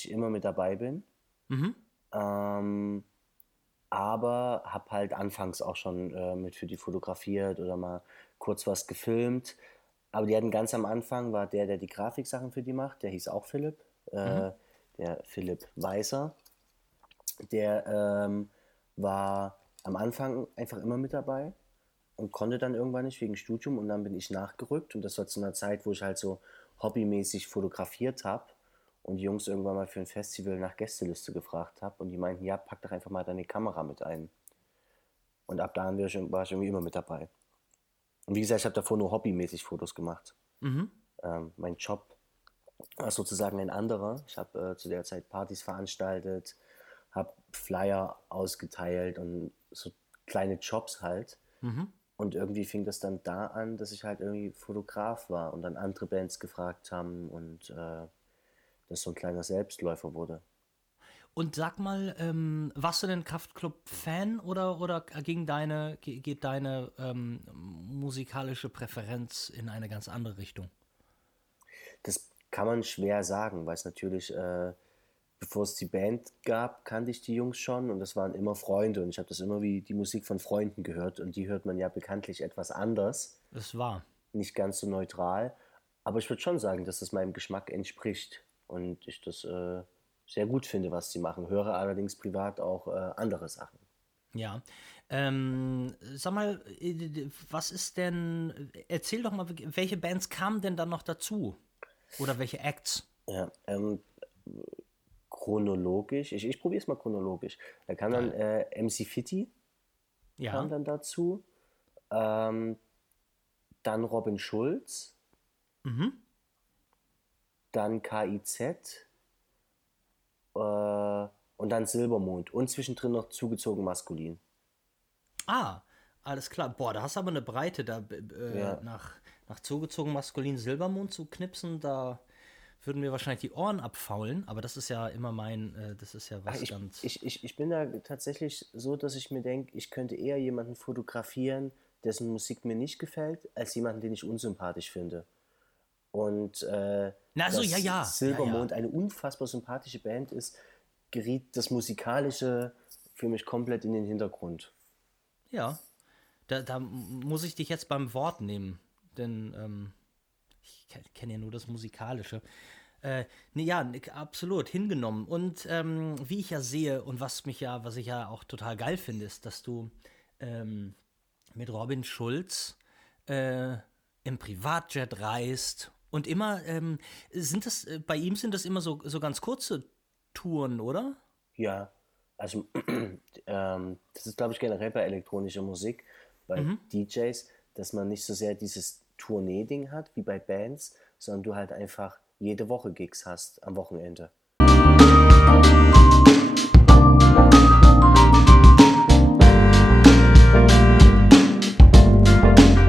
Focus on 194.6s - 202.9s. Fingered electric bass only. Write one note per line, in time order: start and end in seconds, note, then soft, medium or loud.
194.60 194.77 C2 loud
194.85 195.90 D2 medium
195.96 196.22 C2 medium
196.74 196.87 A#1 loud
196.89 197.30 C2 loud
197.38 198.43 A#1 medium
198.48 198.74 C2 medium
199.10 199.24 C2 medium
199.41 199.83 G1 loud
199.90 200.95 A#1 loud
201.01 201.27 G1 loud
201.80 201.92 F1 loud
201.94 202.35 G1 loud
202.43 202.88 F1 medium